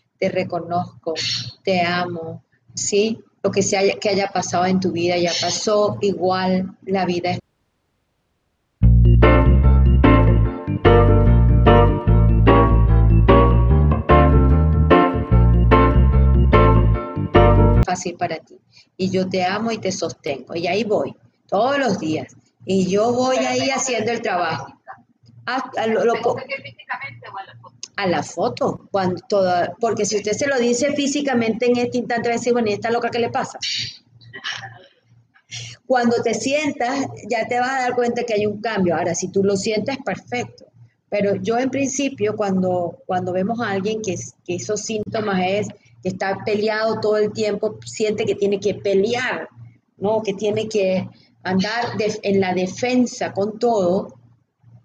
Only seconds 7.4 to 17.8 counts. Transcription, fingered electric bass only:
8.83 9.42 A#1 loud
9.46 9.63 C2 medium
9.64 10.02 C2 medium
10.05 10.42 A1 medium
10.85 11.23 G1 medium
11.26 11.64 A#1 medium
11.66 11.88 G1 medium
12.07 12.66 A1 loud
12.70 12.87 A1 medium
12.88 13.26 A1 medium
13.29 13.67 A#1 medium
13.70 13.91 D2 loud
14.10 14.31 D2 medium
14.32 14.49 C2 medium
14.51 14.89 D#2 medium
15.31 15.91 A#1 loud
15.95 16.12 C2 medium
16.13 16.51 C2 medium
16.54 16.92 A1 medium
17.36 17.73 G1 medium
17.76 17.83 A#1 medium

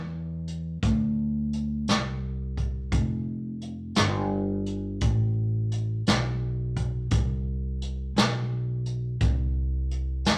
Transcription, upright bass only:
0.00 0.80 E2 medium
0.83 1.85 D2 medium
1.89 2.90 C2 medium
2.92 3.94 F1 medium
3.98 5.00 G1 medium
5.02 6.04 A1 medium
6.08 7.09 B1 medium
7.12 8.14 C2 medium
8.16 9.18 B1 medium
9.21 10.23 C2 medium
10.26 10.37 E2 medium

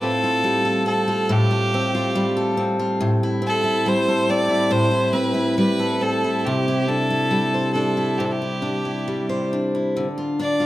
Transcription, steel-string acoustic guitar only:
0.00 1.28 A2 medium
0.00 0.86 C4 soft
0.00 0.22 F4 medium
0.24 1.06 F4 medium
0.44 2.15 G3 medium
0.65 2.36 A4 medium
0.86 1.74 C4 soft
1.08 1.50 F4 medium
1.29 2.99 A2 medium
1.51 1.93 F4 medium
1.74 2.57 C4 medium
1.95 2.78 F4 medium
2.15 3.86 G3 medium
2.37 3.89 A4 medium
2.57 3.41 C4 medium
2.79 3.10 F4 medium
3.01 4.69 A2 medium
3.23 3.63 E4 medium
3.42 4.29 C4 soft
3.64 4.49 E4 soft
3.86 5.57 G3 medium
4.08 5.78 A4 medium
4.29 5.13 C4 soft
4.50 4.91 E4 soft
4.71 6.45 A2 medium
4.91 5.34 E4 soft
5.13 6.01 C4 soft
5.34 6.24 E4 soft
5.58 7.30 G3 medium
5.79 6.54 A4 medium
6.01 6.88 C4 soft
6.24 6.68 E4 soft
6.46 8.18 C3 medium
6.68 7.09 E4 soft
6.88 7.75 D4 soft
7.10 7.96 E4 soft
7.31 9.06 G3 medium
7.54 9.28 C5 soft
7.75 8.62 D4 soft
7.97 8.41 E4 soft
8.20 10.07 C3 medium
8.42 8.84 E4 soft
8.62 9.52 D4 soft
8.85 9.74 E4 soft
9.08 10.06 G3 soft
9.29 10.05 C5 soft
9.53 10.39 D4 soft
9.75 10.06 E4 soft
9.97 10.66 D3 medium
10.18 10.59 F4 soft
10.39 10.66 D4 soft
10.60 10.66 F4 soft

